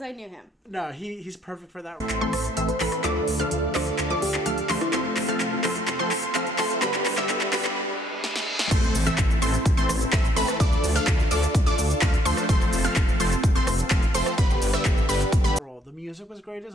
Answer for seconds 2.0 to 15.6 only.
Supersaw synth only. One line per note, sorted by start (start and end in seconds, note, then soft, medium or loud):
2.21 2.34 E3 medium
2.21 2.34 A3 medium
2.21 2.34 C4 medium
2.21 2.34 A4 medium
2.21 2.34 C5 medium
2.57 2.70 E3 medium
2.57 2.70 A3 medium
2.57 2.70 C4 medium
2.57 2.70 A4 medium
2.57 2.70 E5 loud
2.81 3.01 E3 loud
2.81 3.01 A3 medium
2.81 3.01 C4 medium
2.81 3.01 A4 medium
2.81 3.01 B4 loud
3.04 3.37 F3 medium
3.04 3.37 A3 medium
3.04 3.37 D4 medium
3.04 3.37 A4 medium
3.04 3.37 D5 loud
3.40 3.72 F3 medium
3.40 3.72 A3 medium
3.40 3.72 D4 medium
3.40 3.72 A4 medium
3.40 3.72 F5 loud
3.75 3.88 F3 medium
3.75 3.88 A3 medium
3.75 3.88 D4 medium
3.75 3.88 A4 medium
3.75 3.88 D5 medium
4.10 4.23 F3 medium
4.10 4.23 A3 medium
4.10 4.23 D4 medium
4.10 4.23 A4 medium
4.10 4.23 D5 loud
4.46 4.59 F3 medium
4.46 4.59 A3 medium
4.46 4.59 D4 medium
4.46 4.59 A4 medium
4.46 4.59 F5 medium
4.69 4.90 F3 medium
4.69 4.90 A3 medium
4.69 4.90 D4 medium
4.69 4.90 A4 medium
4.69 4.90 C5 loud
4.93 5.26 F3 loud
4.93 5.26 A3 medium
4.93 5.26 C4 medium
4.93 5.26 A4 medium
4.93 5.26 C5 loud
5.29 5.61 F3 medium
5.29 5.61 A3 medium
5.29 5.61 C4 medium
5.29 5.61 A4 medium
5.29 5.61 F5 loud
5.64 5.77 F3 medium
5.64 5.77 A3 medium
5.64 5.77 C4 medium
5.64 5.77 A4 medium
5.64 5.77 C5 medium
5.99 6.12 F3 medium
5.99 6.12 A3 medium
5.99 6.12 C4 medium
5.99 6.12 A4 medium
5.99 6.12 C5 medium
6.35 6.48 F3 medium
6.35 6.48 A3 medium
6.35 6.48 C4 medium
6.35 6.48 A4 medium
6.35 6.48 F5 medium
6.59 6.79 F3 loud
6.59 6.79 A3 loud
6.59 6.79 C4 medium
6.59 6.79 A4 medium
6.59 6.79 C5 loud
6.82 7.15 D3 loud
6.82 7.15 G3 medium
6.82 7.15 B3 medium
6.82 7.15 G4 medium
6.82 7.15 B4 loud
7.18 7.50 D3 medium
7.18 7.50 G3 medium
7.18 7.50 B3 medium
7.18 7.50 G4 medium
7.18 7.50 E5 loud
7.53 7.66 D3 medium
7.53 7.66 G3 medium
7.53 7.66 B3 medium
7.53 7.66 G4 medium
7.53 7.66 B4 medium
8.71 9.04 E3 loud
8.71 9.04 A3 medium
8.71 9.04 C4 medium
8.71 9.04 A4 medium
8.71 9.04 C5 loud
9.06 9.39 E3 medium
9.06 9.39 A3 medium
9.06 9.39 C4 medium
9.06 9.39 A4 medium
9.06 9.39 E5 loud
9.42 9.55 E3 medium
9.42 9.55 A3 medium
9.42 9.55 C4 medium
9.42 9.55 A4 medium
9.42 9.55 C5 medium
9.77 9.90 E3 medium
9.77 9.90 A3 medium
9.77 9.90 C4 medium
9.77 9.90 A4 medium
9.77 9.90 C5 loud
10.13 10.26 E3 medium
10.13 10.26 A3 medium
10.13 10.26 C4 medium
10.13 10.26 A4 medium
10.13 10.26 E5 medium
10.36 10.57 E3 loud
10.36 10.57 A3 medium
10.36 10.57 C4 medium
10.36 10.56 A4 medium
10.36 10.57 B4 loud
10.60 10.93 F3 loud
10.60 10.93 A3 medium
10.60 10.93 D4 medium
10.60 10.93 A4 medium
10.60 10.93 D5 loud
10.96 11.28 F3 medium
10.96 11.28 A3 medium
10.96 11.28 D4 medium
10.96 11.28 A4 medium
10.96 11.28 F5 loud
11.31 11.44 F3 medium
11.31 11.44 A3 medium
11.31 11.44 D4 medium
11.31 11.44 A4 medium
11.31 11.44 D5 medium
11.66 11.79 F3 medium
11.66 11.79 A3 medium
11.66 11.79 D4 medium
11.66 11.79 A4 medium
11.66 11.79 D5 medium
12.02 12.15 F3 medium
12.02 12.15 A3 medium
12.02 12.15 D4 medium
12.02 12.15 A4 medium
12.02 12.15 F5 loud
12.25 12.46 F3 loud
12.25 12.46 A3 loud
12.25 12.46 D4 medium
12.25 12.46 A4 loud
12.25 12.46 C5 loud
12.49 12.82 F3 medium
12.49 12.82 A3 medium
12.49 12.82 C4 medium
12.49 12.82 A4 medium
12.49 12.82 C5 loud
12.84 13.17 F3 medium
12.84 13.17 A3 medium
12.84 13.17 C4 medium
12.84 13.17 A4 medium
12.84 13.17 F5 loud
13.20 13.33 F3 medium
13.20 13.33 A3 medium
13.20 13.33 C4 medium
13.20 13.33 A4 medium
13.20 13.33 C5 medium
13.55 13.68 F3 medium
13.55 13.68 A3 medium
13.55 13.68 C4 medium
13.55 13.68 A4 medium
13.55 13.68 C5 loud
13.91 14.04 F3 medium
13.91 14.04 A3 medium
13.91 14.04 C4 medium
13.91 14.04 A4 medium
13.91 14.04 F5 loud
14.14 14.35 F3 loud
14.14 14.35 A3 medium
14.14 14.34 C4 medium
14.14 14.35 A4 medium
14.14 14.34 C5 loud
14.38 14.71 D3 loud
14.38 14.71 G3 medium
14.38 14.71 B3 medium
14.38 14.71 G4 medium
14.38 14.71 B4 loud
14.74 15.06 D3 medium
14.74 15.06 G3 medium
14.74 15.06 B3 medium
14.74 15.06 G4 medium
14.74 15.06 E5 loud
15.09 15.22 D3 medium
15.09 15.22 G3 medium
15.09 15.22 B3 medium
15.09 15.22 G4 medium
15.09 15.22 B4 medium
15.44 15.57 D3 medium
15.44 15.57 G3 medium
15.44 15.57 B3 medium
15.44 15.57 G4 medium
15.44 15.57 B4 medium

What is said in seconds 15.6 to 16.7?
role. The music was great as